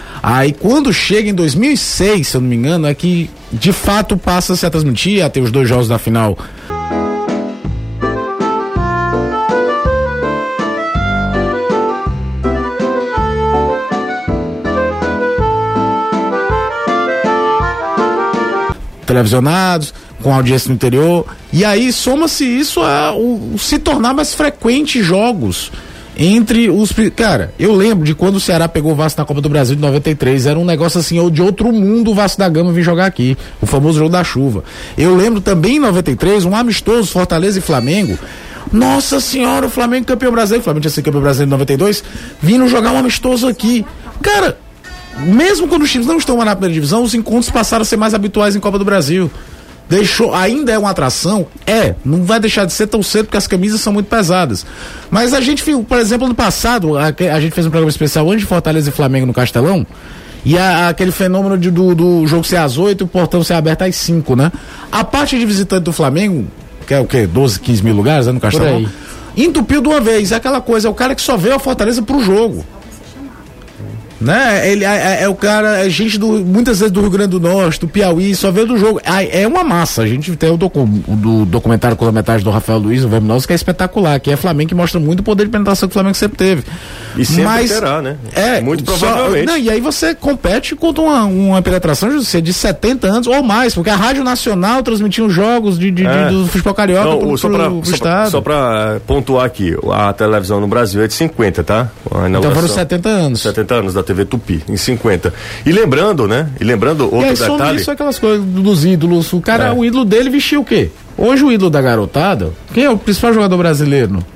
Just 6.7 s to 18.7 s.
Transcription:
Already playing: E2 G#4
6.90 G#3 B3 D4 E4, ride
7.27 G#3 B3 D4 E4, snare, ride
7.48 ride
7.64 A1, kick, ride
8.01 A3 C4 E4 G4 D5, ride
8.15 C5
8.26 G4
8.39 A3 C4 E4 G4 A4, snare, ride
8.58 G4, ride
8.69 G4
8.76 B1 F4, kick, ride
9.13 B3 D4 F4 A4, ride
9.30 A4
9.49 B3 D4 F4 A4 B4, snare, ride
9.67 D5, ride
9.85 D2 C5, kick, ride
10.05 B4
10.21 A3 D4 E4 A4 C5, ride
10.58 A3 D4 E4 A4 D5, snare, ride
10.76 E5, ride
10.94 G1 F5, kick, ride
11.32 B3 D4 F4 G4 D5, ride
11.53 B4
11.69 B3 D4 F4 G4 A4, snare, ride
11.88 G4, ride
12.05 C2, kick, ride
12.43 B3 C4 E4 G4 E5, ride
12.55 D5
12.64 B4
12.77 C5, snare, ride
12.81 B3 C4 E4 G4
12.95 B4
13.00 ride
13.13 A4, ride
13.17 D2, kick
13.53 A3 C4 D4 F#4, ride
13.68 C5
13.89 A3 C4 D4 F#4 D5, snare, ride
14.08 F#5, ride
14.27 E2 A3 B3 D4 E4, kick, ride
14.64 E2 G#3 B3 D4 E4 D5, ride
14.76 C5
14.89 G#4
15.01 G#3 B3 D4 E4 B4, snare, ride
15.20 B4, ride
15.38 A1 A4, kick, ride
15.75 G3 A3 C4 E4, ride
16.12 G3 A3 C4 E4, snare, ride
16.31 G4 B4, ride
16.50 A4 C5, kick, ride
16.69 A#4 D5
16.86 A3 C4 D4 F4 D5 F5, snare, ride
17.07 C5 E5
17.24 A3 C4 D4 F4 A4 D5, snare, ride
17.60 F4 A#4, kick, ride
17.79 E4 G4
17.97 A3 A#3 D4 F4 A4, snare, ride
18.16 G4 A#4
18.33 A3 A#3 D4 F4 A#4 D5, snare, ride
18.52 G4 A#4
18.69 ride

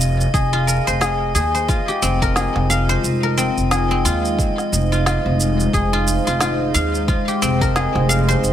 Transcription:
Already playing: F1 C4 F4 G#4 D#5
0.01 shaker
0.20 shaker
0.34 F1 G#4, kick, shaker
0.53 F4
0.67 A#4, shaker
0.87 F1 C5, shaker
1.01 G#4, snare, shaker
1.35 D#2 G#4, shaker
1.55 C5, shaker
1.68 G#3 D#4 F4 C5, kick, shaker
1.88 G4, shaker
2.02 F1 C4, shaker
2.22 A#4, kick, shaker
2.36 G#4, snare, shaker
2.56 F1, snare
2.70 F5, shaker
2.89 C5, shaker
3.04 F1, shaker
3.23 A#4
3.38 C4, shaker
3.57 F1, shaker
3.71 G#4, snare, shaker
3.91 C4
4.05 D#2 F4, shaker
4.25 shaker
4.39 kick, shaker
4.58 snare, shaker
4.72 F1, shaker
4.92 F4, shaker
5.06 F4, snare, shaker
5.26 F1
5.40 shaker
5.60 shaker
5.73 F1 G#4, kick, shaker
5.93 F4
6.08 shaker
6.27 F1 F4, shaker
6.41 F4, snare, shaker
6.74 D#2 F5, shaker
6.95 shaker
7.08 F4 G5, kick, shaker
7.28 G4, shaker
7.42 F1 C4, shaker
7.61 A#4, kick, shaker
7.76 G#4, snare, shaker
7.95 F1, snare
8.09 F5, shaker
8.28 C5, shaker
8.43 F1, shaker

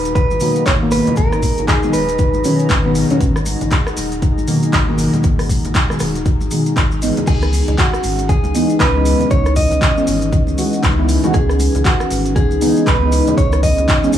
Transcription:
Already playing: D#1 A#2 B2 D#3 F#3 D#4 F#4 G#4 B4 A#5
0.05 closed hi-hat, maracas
0.15 B4, kick, closed hi-hat, maracas
0.31 G#1, high conga, maracas
0.40 B2 D#3 F#3 A#3, open hi-hat, low conga, maracas
0.55 closed hi-hat, maracas
0.65 G#1 C#5, kick, clap, closed hi-hat, high conga, maracas
0.81 B2 D#3 F#3 A#3
0.91 B4, open hi-hat, maracas
1.07 closed hi-hat, high conga, low conga, maracas
1.16 G#1 A#4, kick, closed hi-hat, maracas
1.32 cross-stick, maracas
1.42 kick, open hi-hat, high conga, maracas
1.58 G#1, closed hi-hat, low conga, maracas
1.68 G#4, kick, clap, closed hi-hat, maracas
1.83 B2 D#3 F#3 G#3, maracas
1.93 D#1 B4, open hi-hat, high conga, maracas
2.09 closed hi-hat, maracas
2.18 kick, closed hi-hat, maracas
2.34 G#1, high conga, maracas
2.44 B2 D#3 F#3 C#4, open hi-hat, maracas
2.59 closed hi-hat, maracas
2.69 G#1, kick, clap, closed hi-hat, high conga, maracas
2.85 B2 D#3 F#3 B3
2.95 open hi-hat, maracas
3.10 B2 D#3 F#3 C#4, closed hi-hat, high conga, low conga, maracas
3.21 G#1, kick, closed hi-hat, maracas
3.36 cross-stick, maracas
3.46 open hi-hat, high conga, maracas
3.61 G#1, closed hi-hat, low conga, maracas
3.71 kick, clap, closed hi-hat, maracas
3.87 cross-stick, maracas
3.97 D#1, open hi-hat, high conga, maracas
4.12 closed hi-hat, maracas
4.22 kick, closed hi-hat, maracas
4.38 G#1, high conga, maracas
4.48 B2 D#3 F#3 A#3, open hi-hat, low conga, maracas
4.63 closed hi-hat, maracas
4.73 G#1, kick, clap, closed hi-hat, high conga, maracas
4.88 B2 D#3 F#3 A#3
4.98 open hi-hat, maracas
5.13 closed hi-hat, high conga, low conga, maracas
5.23 G#1, kick, closed hi-hat, maracas
5.39 cross-stick, open hi-hat, maracas
5.49 kick, open hi-hat, high conga, maracas
5.65 G#1, closed hi-hat, low conga, maracas
5.74 kick, clap, closed hi-hat, maracas
5.90 B2 D#3 F#3 G#3, cross-stick, maracas
5.99 D#1, cross-stick, open hi-hat, high conga, maracas
6.15 closed hi-hat, maracas
6.26 kick, closed hi-hat, maracas
6.41 G#1, high conga, maracas
6.51 B2 D#3 F#3 G#3, open hi-hat, maracas
6.66 closed hi-hat, maracas
6.77 G#1, kick, clap, closed hi-hat, high conga, maracas
6.91 maracas
7.02 E3 G#3 B3 D#4, open hi-hat, maracas
7.17 closed hi-hat, high conga, low conga, maracas
7.27 C#2 E3 C#4 D#4 G#4 B4, kick, closed hi-hat, crash, maracas
7.42 cross-stick, maracas
7.53 open hi-hat, high conga, maracas
7.68 C#2, closed hi-hat, low conga, maracas
7.78 F#4, kick, clap, closed hi-hat, maracas
7.93 cross-stick, maracas
8.03 G#1, open hi-hat, high conga, maracas
8.19 closed hi-hat, maracas
8.29 G#4, kick, closed hi-hat, maracas
8.44 C#2, high conga, maracas
8.54 E3 G#3 B3 D#4, open hi-hat, low conga, maracas
8.70 closed hi-hat, maracas
8.80 C#2 B4, kick, clap, closed hi-hat, high conga, maracas
8.95 E3 G#3 B3 D#4
9.05 open hi-hat, maracas
9.20 closed hi-hat, high conga, low conga, maracas
9.31 C#2 C#5, kick, closed hi-hat, maracas
9.46 cross-stick, maracas
9.56 D#5, kick, open hi-hat, high conga, maracas
9.71 C#2, closed hi-hat, low conga, maracas
9.82 kick, clap, closed hi-hat, maracas
9.97 E3 G#3 B3 C#4, maracas
10.07 G#1, open hi-hat, high conga, maracas
10.21 closed hi-hat, maracas
10.33 kick, closed hi-hat, maracas
10.47 C#2, high conga, maracas
10.58 E3 G#3 B3 F#4, open hi-hat, maracas
10.73 closed hi-hat, maracas
10.83 C#2, kick, clap, closed hi-hat, high conga, maracas
10.98 E3 G#3 B3 E4
11.09 open hi-hat, maracas
11.24 E3 G#3 B3 F#4, closed hi-hat, high conga, low conga, maracas
11.34 C#2 G#4, kick, closed hi-hat, maracas
11.49 cross-stick, maracas
11.59 open hi-hat, high conga, maracas
11.75 C#2, closed hi-hat, low conga, maracas
11.85 F#4, kick, clap, closed hi-hat, maracas
12.00 cross-stick, maracas
12.11 G#1, open hi-hat, high conga, maracas
12.25 closed hi-hat, maracas
12.36 G#4, kick, closed hi-hat, maracas
12.51 C#2, high conga, maracas
12.61 E3 G#3 B3 D#4, open hi-hat, low conga, maracas
12.77 closed hi-hat, maracas
12.87 C#2 B4, kick, clap, closed hi-hat, high conga, maracas
13.02 E3 G#3 B3 D#4
13.12 open hi-hat, maracas
13.27 closed hi-hat, high conga, low conga, maracas
13.38 C#2 C#5, kick, closed hi-hat, maracas
13.52 cross-stick, maracas
13.63 D#5, kick, open hi-hat, high conga, maracas
13.78 C#2, closed hi-hat, low conga, maracas
13.88 kick, clap, closed hi-hat, maracas
14.03 E3 G#3 B3 C#4, maracas
14.13 G#1, open hi-hat, high conga, maracas

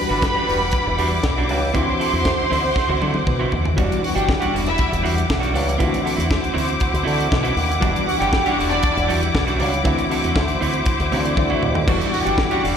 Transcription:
Already playing: E3 G3 D4 E4 F#4 B4 F#5 B5 D6
0.09 G1 G3 D4 F#4
0.22 muted clean electric guitar stroke, kick, snare, closed hi-hat
0.35 G3 D4 G4
0.47 E1 G3 D4 F#4, open hi-hat
0.60 muted clean electric guitar stroke
0.71 muted clean electric guitar stroke, kick, closed hi-hat
0.86 E1, muted clean electric guitar stroke
0.98 E2 G3 D4 F#4, open hi-hat
1.12 muted clean electric guitar stroke
1.23 B1, muted clean electric guitar stroke, kick, snare, closed hi-hat
1.37 G3 D4 F#4, snare
1.49 C#2 G3 D4 F#4, open hi-hat
1.61 muted clean electric guitar stroke
1.73 D2 E3 C4 D4 E4 F#4 C5 F#5 C6, kick, closed hi-hat
1.82 F#4
1.99 C4 E4 A4, open hi-hat
2.12 E2 C4 E4 F#4
2.25 muted clean electric guitar stroke, kick, snare, closed hi-hat
2.38 muted clean electric guitar stroke
2.50 D2 C4 E4 F#4, open hi-hat
2.63 muted clean electric guitar stroke
2.76 muted clean electric guitar stroke, kick, snare
2.89 D2 C4 E4 F#4
3.01 D3 C4 E4 F#4, high tom
3.14 muted clean electric guitar stroke, high tom
3.27 B2, muted clean electric guitar stroke, kick, mid tom
3.40 C4 E4 F#4
3.52 D#2, muted clean electric guitar stroke, floor tom
3.65 muted clean electric guitar stroke, floor tom
3.76 E1 E3 G3 B3 D4 E4 F#4 F#5 D6, kick, closed hi-hat
3.92 closed hi-hat
4.02 F#4 F#5, muted clean electric guitar stroke, open hi-hat
4.15 G1 G3 D4 F#4 G4 G5, closed hi-hat
4.28 muted clean electric guitar stroke, kick, snare
4.40 G3 D4 F#4 G4 F#5, closed hi-hat
4.53 E1 G3 D4 F#4, open hi-hat
4.66 E4 E5, muted clean electric guitar stroke, closed hi-hat
4.78 muted clean electric guitar stroke, kick, closed hi-hat
4.91 E1, muted clean electric guitar stroke, closed hi-hat
5.03 E2 G3 D4 F#4, open hi-hat
5.16 muted clean electric guitar stroke, closed hi-hat
5.28 B1, muted clean electric guitar stroke, kick, snare
5.40 G3 D4 F#4, snare, closed hi-hat
5.53 C#2 G3 D4 F#4, open hi-hat
5.66 muted clean electric guitar stroke, closed hi-hat
5.78 D2 E3 A3 C4 D4 E4 F4 F#4 C5, kick, closed hi-hat
5.88 F#4
5.94 closed hi-hat
6.04 C4 E4 A4, open hi-hat
6.16 E2 C4 E4 F#4, closed hi-hat
6.28 muted clean electric guitar stroke, kick, snare
6.41 muted clean electric guitar stroke, closed hi-hat
6.54 D2 C4 E4 F#4
6.58 open hi-hat
6.68 muted clean electric guitar stroke, closed hi-hat
6.80 muted clean electric guitar stroke, kick, closed hi-hat
6.91 D2, muted clean electric guitar stroke, closed hi-hat
7.03 D3 C4 E4 F#4
7.08 open hi-hat
7.16 C4 E4 F#4
7.21 closed hi-hat
7.30 B2, muted clean electric guitar stroke, kick, snare
7.43 C4 E4 F#4, closed hi-hat
7.56 D#2, muted clean electric guitar stroke, open hi-hat
7.69 muted clean electric guitar stroke, closed hi-hat
7.80 E1 E3 G3 B3 D4 F#4, kick, closed hi-hat
7.84 G3
7.96 closed hi-hat
8.07 F#4 F#5, muted clean electric guitar stroke, open hi-hat
8.19 G1 G3 D4 F#4 G4 G5, closed hi-hat
8.33 muted clean electric guitar stroke, kick, snare
8.46 G3 D4 F#4 G4 F#5, closed hi-hat
8.58 E1 G3 D4 F#4, open hi-hat
8.69 D4 D5, muted clean electric guitar stroke, closed hi-hat
8.83 muted clean electric guitar stroke, kick, closed hi-hat
8.96 E1, muted clean electric guitar stroke, closed hi-hat
9.08 E2 G3 D4 F#4, open hi-hat
9.22 muted clean electric guitar stroke, closed hi-hat
9.34 B1, muted clean electric guitar stroke, kick, snare
9.47 G3 D4 F#4, snare, closed hi-hat
9.59 C#2 G3 D4 F#4, open hi-hat
9.73 muted clean electric guitar stroke, closed hi-hat
9.84 D2 E3 A3 C4 D4 E4 F#4 C5, kick, closed hi-hat
9.98 closed hi-hat
10.11 C4 E4 A4, open hi-hat
10.23 E2 C4 E4 F#4, closed hi-hat
10.35 D2, muted clean electric guitar stroke, kick, snare
10.48 muted clean electric guitar stroke, closed hi-hat
10.61 D2 C4 E4 F#4, open hi-hat
10.73 muted clean electric guitar stroke, closed hi-hat
10.86 muted clean electric guitar stroke, kick, closed hi-hat
11.00 D2, muted clean electric guitar stroke, closed hi-hat
11.11 D3 E3 A3 C4 D4 E4 F#4, open hi-hat
11.25 C4 E4 F#4, closed hi-hat
11.36 D2 E4 D5, muted clean electric guitar stroke, kick, high tom
11.50 A3 C4 E4 F#4, mid tom
11.63 D#2 C5, muted clean electric guitar stroke, mid tom
11.75 C4 A4, muted clean electric guitar stroke, floor tom
11.86 E1 E3 G3 B3 D4 F#4 F#5, kick, crash
12.01 closed hi-hat
12.12 F#4 F#5, muted clean electric guitar stroke, open hi-hat
12.24 G1 G3 D4 F#4 G4 G5, closed hi-hat
12.38 muted clean electric guitar stroke, kick, snare
12.51 G3 D4 F#4 G4 F#5, closed hi-hat
12.63 E1 G3 D4 F#4, open hi-hat

